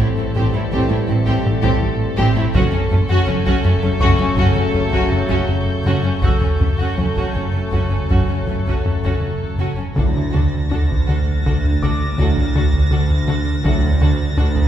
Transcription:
Already playing: synth drone A1, trombone section E3 G3, french horn section A3 C4, violin section A4, grand piano F#5
0.00 analog synth bass A2, viola section C4
0.18 cello section A2, violin section C4, viola section C4
0.35 double bass section A1, cello section A2, analog synth bass A2, viola section C4, violin section G4, taiko
0.54 cello section A2, viola section C4, violin section E4
0.72 double bass section A1, cello section A2, analog synth bass A2, viola section C4, violin section G4, taiko
0.90 cello section A2, viola section C4, violin section E4
1.08 double bass section A1, cello section A2, analog synth bass A2, violin section C4, viola section C4
1.26 cello section A2, viola section C4, violin section G4, taiko
1.46 analog synth bass A2
1.63 cello section A2, viola section C4, violin section G4, taiko
1.83 analog synth bass A2
2.17 double bass section A1, cello section A2, analog synth bass A2, viola section C4, violin section G4
2.36 cello section A2, viola section C4, violin section E4
2.53 synth drone F#1, double bass section F#1, cello section F#2, analog synth bass F#2, trombone section C#3 F#3, french horn section A3 C#4, viola section C#4, violin section F#4 A4 C#6, taiko
2.72 cello section F#2, violin section C#4, viola section C#4
2.90 double bass section F#1, cello section F#2, analog synth bass F#2, violin section A3, viola section C#4
3.09 cello section F#2, viola section C#4, violin section F#4
3.27 double bass section F#1, cello section F#2, analog synth bass F#3, violin section C#4 G6, viola section C#4
3.45 cello section F#2, viola section C#4, violin section F#4, taiko
3.64 double bass section F#1, analog synth bass F#2, cello section F#2, violin section C#4, viola section C#4
3.81 cello section F#2, violin section A3, viola section C#4
4.00 double bass section F#1, analog synth bass F#2, cello section F#2, viola section C#4, violin section F#4, grand piano C#6, taiko
4.19 cello section F#2, violin section C#4, viola section C#4
4.36 double bass section F#1, cello section F#2, analog synth bass F#2, viola section C#4, violin section F#4, taiko
4.55 cello section F#2, viola section C#4, violin section C#4
4.72 double bass section F#1, cello section F#2, analog synth bass F#2, violin section A3, viola section C#4
4.91 cello section F#2, viola section C#4, violin section F#4, taiko
5.12 analog synth bass F#2
5.29 cello section F#2, viola section C#4, violin section F#4, taiko
5.49 analog synth bass F#2
5.84 double bass section F#1, cello section F#2, analog synth bass F#2, viola section C#4, violin section F#4
6.03 cello section F#2, viola section C#4, violin section C#4
6.21 double bass section F#1, synth drone F#1, cello section F#2, analog synth bass F#2, trombone section C#3 F#3, french horn section A3 C#4, viola section C#4, violin section F#4 A4, grand piano E6, taiko
6.41 cello section F#2, violin section C#4, viola section C#4, taiko low
6.60 double bass section F#1, cello section F#2, analog synth bass F#2, violin section A3, viola section C#4, taiko low
6.78 cello section F#2, viola section C#4, violin section F#4
6.98 double bass section F#1, cello section F#2, analog synth bass F#3, violin section C#4, viola section C#4, taiko low
7.16 cello section F#2, viola section C#4, violin section F#4, taiko
7.33 double bass section F#1, cello section F#2, analog synth bass F#2, violin section C#4, viola section C#4
7.53 cello section F#2, violin section A3, viola section C#4
7.71 double bass section F#1, cello section F#2, analog synth bass F#2, viola section C#4, violin section F#4, taiko
7.90 cello section F#2, violin section C#4, viola section C#4, taiko low
7.99 violin section F#6
8.10 double bass section F#1, cello section F#2, analog synth bass F#2, viola section C#4, violin section F#4, taiko
8.29 cello section F#2, violin section C#4, viola section C#4
8.47 double bass section F#1, analog synth bass F#2, cello section F#2, violin section A3, viola section C#4, taiko low
8.67 cello section F#2, viola section C#4, violin section F#4, taiko
8.85 analog synth bass F#2, taiko low
9.04 cello section F#2, viola section C#4, violin section F#4, taiko
9.21 analog synth bass F#2
9.43 taiko low
9.58 double bass section F#1, analog synth bass F#2, cello section F#2, viola section C#4, violin section F#4
9.76 cello section F#2, violin section C#4, viola section C#4
9.96 cello section D2, synth drone D2, double bass section D2, trombone section A2 F#3, analog synth bass D3, french horn section A3 D4, viola section D4, violin section F#4 A4 A6 A#6, taiko
10.17 taiko low
10.31 analog synth bass D3, viola section D4, violin section F#4
10.35 violin section A4, taiko low
10.70 cello section D2, double bass section D2, analog synth bass D4, viola section D4, violin section F#4 A4, taiko low
10.91 taiko
11.07 analog synth bass D3, viola section D4, violin section F#4 A4
11.45 cello section D2, double bass section D2, analog synth bass D3, viola section D4, violin section F#4 A4, taiko
11.65 taiko low
11.82 analog synth bass D3, viola section D4, violin section F#4 A4, grand piano D6, taiko
12.18 cello section D2, double bass section D2, trombone section A2 F#3, analog synth bass D3, french horn section A3 D4, viola section D4, violin section F#4 A4, taiko low
12.37 taiko
12.55 analog synth bass D3, viola section D4, violin section F#4 A4, taiko low
12.73 taiko
12.90 cello section D2, double bass section D2, analog synth bass D3, viola section D4, violin section F#4 A4
13.10 taiko low
13.27 analog synth bass D3, viola section D4, violin section F#4 A4
13.64 cello section D2, synth drone D2, double bass section D2, trombone section A2 F#3, analog synth bass D3, french horn section A3 D4, viola section D4, violin section F#4 A4, taiko
13.83 taiko low
14.01 analog synth bass D3, viola section D4, violin section F#4 A4, taiko low
14.36 cello section D2, double bass section D2, analog synth bass D4, viola section D4, violin section F#4 A4, taiko low
14.56 taiko

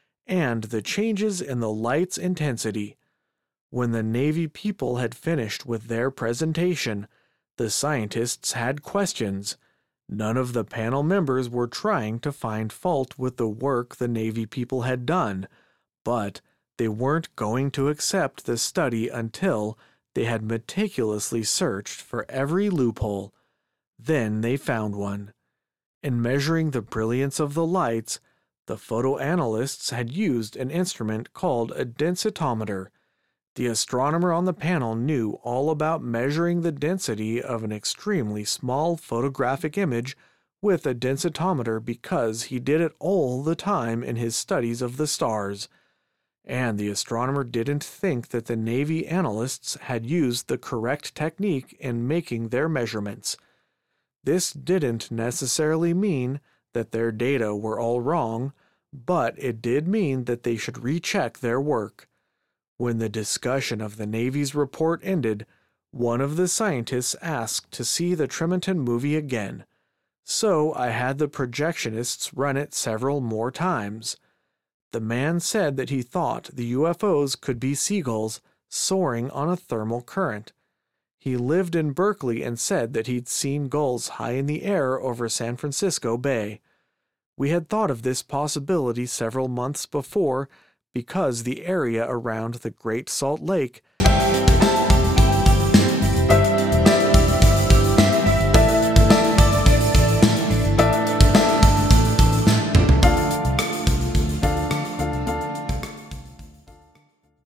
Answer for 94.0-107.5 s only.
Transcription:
Already playing: string machine G3 G4, clean electric guitar B3 D4 G4
94.04 fingered electric bass G1, grand piano G2 G4 C5 E5 G5, clean electric guitar E3, string machine E3 C4, kick, crash
94.20 closed hi-hat
94.34 clean electric guitar C4, closed hi-hat
94.48 fingered electric bass E1, kick, closed hi-hat
94.60 clean electric guitar E4, grand piano G4 C5 E5 A5, snare, tambourine
94.76 closed hi-hat
94.90 fingered electric bass E1, clean electric guitar G4, kick, closed hi-hat
95.04 closed hi-hat
95.16 fingered electric bass G1, clean electric guitar E4, grand piano G5, kick, closed hi-hat
95.32 closed hi-hat
95.46 fingered electric bass G1, clean electric guitar G4, kick, closed hi-hat
95.60 closed hi-hat
95.74 fingered electric bass G2, clean electric guitar C4, snare, tambourine
95.88 closed hi-hat
96.02 fingered electric bass G1, clean electric guitar E4, open hi-hat
96.16 fingered electric bass F1, closed hi-hat
96.29 fingered electric bass G1, grand piano G2 G4 C5 E5, clean electric guitar E3, string machine D4, closed hi-hat
96.44 closed hi-hat
96.58 clean electric guitar C4, closed hi-hat
96.72 fingered electric bass E1, closed hi-hat
96.85 clean electric guitar E4, grand piano G4 C5 D5 E5, snare, tambourine
97.00 closed hi-hat
97.14 fingered electric bass E1, clean electric guitar G4, kick, closed hi-hat
97.28 closed hi-hat
97.42 fingered electric bass G1, clean electric guitar E4, kick, closed hi-hat
97.56 closed hi-hat
97.70 fingered electric bass G1, clean electric guitar G4, kick, closed hi-hat
97.84 closed hi-hat
97.97 fingered electric bass G2, clean electric guitar C4, grand piano E5, snare, tambourine
98.12 closed hi-hat
98.25 fingered electric bass G1, clean electric guitar E4, grand piano E5, open hi-hat
98.40 fingered electric bass G1, closed hi-hat
98.53 fingered electric bass A1, grand piano A2 A4 D5 E5, string machine D3 A3 E4, clean electric guitar E3, kick, closed hi-hat
98.68 closed hi-hat
98.82 clean electric guitar A3, closed hi-hat
98.96 fingered electric bass G1, kick, closed hi-hat
99.09 clean electric guitar D4, grand piano A4 D5 E5, snare, tambourine
99.24 closed hi-hat
99.38 fingered electric bass G1, clean electric guitar A4, grand piano D5, kick, closed hi-hat
99.52 closed hi-hat
99.66 fingered electric bass A1, clean electric guitar D4, grand piano D5, kick, closed hi-hat
99.81 closed hi-hat
99.94 fingered electric bass A1, clean electric guitar A4, kick, closed hi-hat
100.08 closed hi-hat
100.22 fingered electric bass A2, clean electric guitar A3, snare, tambourine
100.37 closed hi-hat
100.50 fingered electric bass A1, clean electric guitar D4, open hi-hat
100.65 fingered electric bass G1, closed hi-hat
100.78 fingered electric bass A1, grand piano A2 A4 D5 E5, clean electric guitar E3, string machine D4, closed hi-hat
100.93 closed hi-hat
101.06 clean electric guitar A3, closed hi-hat
101.21 fingered electric bass G1, kick, closed hi-hat
101.34 clean electric guitar C4, grand piano A4 D5 E5, snare, tambourine
101.49 clean electric guitar D4, closed hi-hat
101.63 fingered electric bass G1, clean electric guitar A4, kick, closed hi-hat
101.77 closed hi-hat
101.91 fingered electric bass A1, clean electric guitar D4, kick, closed hi-hat
102.05 closed hi-hat
102.19 fingered electric bass A1, clean electric guitar A4, kick, closed hi-hat
102.33 closed hi-hat
102.47 fingered electric bass A2, clean electric guitar A3, snare
102.75 fingered electric bass A1, clean electric guitar D4, mid tom
102.89 fingered electric bass C2, floor tom
103.02 fingered electric bass D2, grand piano D3 D4 F4 A4 F5, string machine D3 F3 A3 F4, kick, closed hi-hat
103.17 closed hi-hat
103.31 closed hi-hat
103.45 fingered electric bass C2, closed hi-hat
103.59 cross-stick, closed hi-hat
103.73 closed hi-hat
103.87 fingered electric bass C2, kick, closed hi-hat
104.01 closed hi-hat
104.15 fingered electric bass D2, kick, closed hi-hat
104.29 closed hi-hat
104.42 fingered electric bass D2, grand piano D4 F4 A4 F5, kick, closed hi-hat
104.57 closed hi-hat
104.71 fingered electric bass D3, cross-stick, closed hi-hat
104.85 closed hi-hat
104.98 fingered electric bass D2, grand piano D4 F4 A4 F5, closed hi-hat
105.13 fingered electric bass C2, closed hi-hat
105.26 fingered electric bass D2, grand piano D3 D4 F4 A4 F5, closed hi-hat
105.41 closed hi-hat
105.55 closed hi-hat
105.69 fingered electric bass C2, kick, closed hi-hat
105.83 cross-stick, closed hi-hat
105.97 closed hi-hat
106.11 fingered electric bass C2, kick, closed hi-hat
106.26 closed hi-hat
106.39 fingered electric bass D2, kick, closed hi-hat
106.54 closed hi-hat
106.67 fingered electric bass D2, grand piano D4 F4 A4 F5, kick, closed hi-hat
106.81 closed hi-hat
106.95 fingered electric bass D3, cross-stick, closed hi-hat
107.09 closed hi-hat
107.23 fingered electric bass D2, grand piano D4 F4 A4 F5, closed hi-hat
107.38 fingered electric bass C2, closed hi-hat

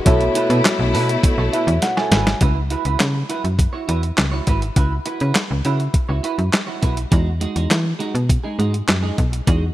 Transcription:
0.05 fm bass B1, string section B2 A3 E4, clean electric guitar E4 A4 B4, tine electric piano F#4 A4 C#5 E5, kick, closed hi-hat
0.21 closed hi-hat
0.35 clean electric guitar E4 A4 B4, closed hi-hat
0.50 fm bass B2, clean electric guitar E4 A4 B4, closed hi-hat
0.65 muted clean electric guitar stroke, snare, clap, closed hi-hat
0.79 fm bass B1, muted clean electric guitar stroke
0.93 fm bass B2, clean electric guitar E4 A4 B4, open hi-hat
1.09 muted clean electric guitar stroke, closed hi-hat
1.23 muted clean electric guitar stroke, kick, closed hi-hat
1.38 fm bass B1, clean electric guitar E4 A4 C#5
1.53 clean electric guitar E4 A4 B4, tine electric piano E5, closed hi-hat
1.67 fm bass E2, muted clean electric guitar stroke, closed hi-hat
1.82 tine electric piano F#5, muted clean electric guitar stroke, snare, closed hi-hat
1.97 clean electric guitar E4 A4 C#5, tine electric piano G#5, snare
2.11 fm bass G#1, clean electric guitar E4 A4 B4, snare, closed hi-hat
2.27 muted clean electric guitar stroke, snare, closed hi-hat
2.41 fm bass C#2, clean electric guitar E4 F#4 B4, kick, closed hi-hat
2.70 clean electric guitar E4 F#4 B4, closed hi-hat
2.85 fm bass C#2, clean electric guitar E4 F#4 B4, closed hi-hat
3.00 fm bass C#3, snare, clap, closed hi-hat
3.15 muted clean electric guitar stroke
3.29 clean electric guitar E4 F#4 B4, closed hi-hat
3.44 fm bass F#2, muted clean electric guitar stroke, closed hi-hat
3.59 muted clean electric guitar stroke, kick, closed hi-hat
3.73 clean electric guitar E4 F#4 C#5
3.88 fm bass E2, clean electric guitar E4 F#4 B4, closed hi-hat
4.03 muted clean electric guitar stroke, closed hi-hat
4.17 fm bass C#2, muted clean electric guitar stroke, snare, clap, closed hi-hat
4.32 clean electric guitar E4 F#4 C#5
4.47 fm bass G#1, clean electric guitar E4 F#4 B4, kick, closed hi-hat
4.62 muted clean electric guitar stroke, closed hi-hat
4.76 fm bass C#2, clean electric guitar E4 F#4 B4, kick, closed hi-hat
5.06 clean electric guitar E4 F#4 B4, closed hi-hat
5.20 fm bass C#3, clean electric guitar E4 F#4 B4, closed hi-hat
5.35 muted clean electric guitar stroke, snare, clap, closed hi-hat
5.50 fm bass C#2, muted clean electric guitar stroke
5.65 fm bass C#3, clean electric guitar E4 F#4 B4, closed hi-hat
5.80 muted clean electric guitar stroke, closed hi-hat
5.94 muted clean electric guitar stroke, kick, closed hi-hat
6.09 fm bass C#2, clean electric guitar E4 F#4 C#5
6.23 clean electric guitar E4 F#4 B4, closed hi-hat
6.38 fm bass F#2, muted clean electric guitar stroke, closed hi-hat
6.53 muted clean electric guitar stroke, snare, clap, closed hi-hat
6.67 clean electric guitar E4 F#4 C#5
6.82 fm bass B1, clean electric guitar E4 F#4 B4, kick, closed hi-hat
6.97 muted clean electric guitar stroke, closed hi-hat
7.11 fm bass E2, clean electric guitar G#3 D#4 F#4, kick, closed hi-hat
7.41 clean electric guitar G#3 D#4 F#4, closed hi-hat
7.56 fm bass E2, clean electric guitar G#3 D#4 F#4, closed hi-hat
7.70 fm bass E3, muted clean electric guitar stroke, snare, clap, closed hi-hat
7.85 muted clean electric guitar stroke
7.99 clean electric guitar G#3 D#4 F#4, closed hi-hat
8.15 fm bass B2, muted clean electric guitar stroke, closed hi-hat
8.29 muted clean electric guitar stroke, kick, closed hi-hat
8.44 clean electric guitar G#3 D#4 G#4
8.59 fm bass G#2, clean electric guitar G#3 D#4 F#4, closed hi-hat
8.73 muted clean electric guitar stroke, closed hi-hat
8.88 fm bass F#2, muted clean electric guitar stroke, snare, clap, closed hi-hat
9.03 clean electric guitar G#3 D#4 G#4
9.17 fm bass B1, muted clean electric guitar stroke, kick, closed hi-hat
9.32 muted clean electric guitar stroke, closed hi-hat
9.47 fm bass E2, clean electric guitar G#3 D#4 F#4, kick, closed hi-hat

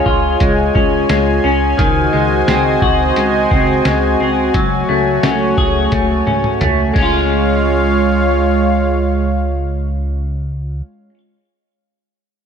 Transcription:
Already playing: clean electric guitar G#3 C#4, analog synth pad F4 G#4 C#5 G#5
0.06 analog synth bass C#2, clean electric guitar F4, kick
0.40 analog synth bass C#2, clean electric guitar G#3, kick, closed hi-hat
0.75 analog synth bass C#2, clean electric guitar C#4, kick
1.09 analog synth bass C#2, clean electric guitar G#3, snare, closed hi-hat
1.44 analog synth bass C#2, clean electric guitar C#4
1.78 analog synth bass C#2, clean electric guitar D#3, analog synth pad F#4 C5 D#5, kick, closed hi-hat
2.13 analog synth bass C#2, clean electric guitar G#3
2.48 analog synth bass C#2, clean electric guitar C4, snare, closed hi-hat
2.82 analog synth bass C#2, clean electric guitar F#4, kick
3.16 analog synth bass C#2, clean electric guitar G#3, closed hi-hat
3.51 analog synth bass C#2, clean electric guitar C4, kick
3.85 analog synth bass C#2, clean electric guitar G#3, snare, closed hi-hat
4.20 analog synth bass C#2, clean electric guitar C4
4.54 analog synth bass C#2, clean electric guitar F#3, analog synth pad A3 C#5, kick, closed hi-hat
4.89 analog synth bass C#2, clean electric guitar A3
5.23 analog synth bass C#2, clean electric guitar C#4, snare, closed hi-hat
5.58 analog synth bass C#2, clean electric guitar G#4, kick
5.92 analog synth bass C#2, clean electric guitar A3, kick, closed hi-hat, high tom
6.27 analog synth bass C#2, clean electric guitar C#4, mid tom
6.44 mid tom
6.61 analog synth bass C#2, clean electric guitar A3, closed hi-hat, mid tom
6.94 analog synth bass C#2, clean electric guitar G#3, analog synth pad F4 C#5 F5, kick, crash
6.98 analog synth pad G#3, clean electric guitar C#4
7.02 clean electric guitar F4

